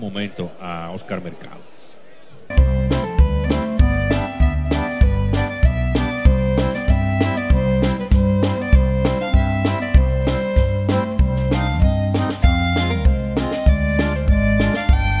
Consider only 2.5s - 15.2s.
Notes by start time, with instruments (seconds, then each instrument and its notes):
2.57 fretless electric bass C2, clarinet G3, fiddle C5, kick
2.89 accordion G3 C4 E4, clarinet A3, fiddle C5, snare, hi-hat pedal
3.04 clarinet F3, fiddle A4
3.19 fretless electric bass D2, clarinet G3, fiddle B4, kick
3.44 clarinet B3, fiddle D5
3.48 accordion G3 C4 E4, clarinet A3, fiddle C5, snare, hi-hat pedal
3.79 fretless electric bass G1, clarinet B3, fiddle D5, kick
4.11 accordion G3 B3 D4, clarinet C4, fiddle E5, snare, hi-hat pedal
4.40 fretless electric bass D2, clarinet B3, fiddle E5, kick
4.65 clarinet C4, fiddle E5
4.71 accordion G3 B3 D4, clarinet B3, fiddle D5, snare, hi-hat pedal
5.01 fretless electric bass G1, clarinet G3, fiddle B4, kick
5.33 accordion G3 B3 D4, clarinet B3, fiddle D5, snare, hi-hat pedal
5.48 clarinet B3, fiddle D5
5.63 fretless electric bass B1, clarinet B3, fiddle E5, kick
5.95 accordion G3 B3 D4, clarinet B3, fiddle D5, snare, hi-hat pedal
6.25 fretless electric bass C2, clarinet G3, fiddle C5, kick
6.58 accordion G3 C4 E4, snare, hi-hat pedal
6.74 clarinet B3, fiddle D5, snare
6.87 fretless electric bass G2, clarinet C4, fiddle E5, kick, snare
7.21 accordion G3 C4 E4, snare, hi-hat pedal
7.35 clarinet B3, fiddle D5
7.50 fretless electric bass C2, clarinet G3, fiddle C5, kick
7.82 accordion G3 C4 E4, snare, hi-hat pedal
7.97 clarinet G3, fiddle B4
8.11 fretless electric bass G2, clarinet G3, fiddle C5, kick, snare
8.43 accordion G3 C4 E4, snare, hi-hat pedal
8.58 clarinet B3, fiddle D5
8.72 fretless electric bass C2, clarinet G3, fiddle C5, kick
9.05 accordion G3 C4 E4, snare, hi-hat pedal
9.21 clarinet D4, fiddle F5
9.30 fretless electric bass G2, clarinet C4, kick
9.35 fiddle E5
9.65 accordion G3 C4 E4, snare, hi-hat pedal
9.79 clarinet B3, fiddle D5
9.94 fretless electric bass C2, clarinet G3, fiddle C5, kick
10.27 accordion G3 C4 E4, snare, hi-hat pedal
10.56 fretless electric bass G2, kick, snare
10.89 accordion G3 C4 E4, clarinet A3, fiddle C5, snare, hi-hat pedal
11.19 fretless electric bass C2, clarinet G3, fiddle C5, kick
11.36 snare
11.51 accordion G3 C4 D#4, clarinet D4, fiddle F5, snare
11.82 fretless electric bass G2, clarinet C4, fiddle D#5, kick
12.14 accordion G3 C4 D#4, clarinet C4, fiddle D#5, snare
12.29 snare
12.42 fretless electric bass F2, clarinet C4, fiddle F5, kick
12.76 accordion G#3 C4 F4, snare
12.90 clarinet G3, fiddle A#4
13.05 fretless electric bass C2, clarinet G#3, fiddle C5, kick
13.37 accordion G#3 C4 F4, clarinet C4, fiddle D#5, snare
13.51 snare
13.66 fretless electric bass D2, clarinet G#3, fiddle D5, kick
13.99 accordion G#3 D4 F4, snare
14.13 clarinet G#3, fiddle C5
14.28 fretless electric bass G#1, clarinet G#3, fiddle D5, kick
14.60 accordion G#3 D4 F4, snare
14.74 clarinet D4, fiddle F5, snare
14.88 fretless electric bass G1, clarinet D4, kick
14.93 fiddle G5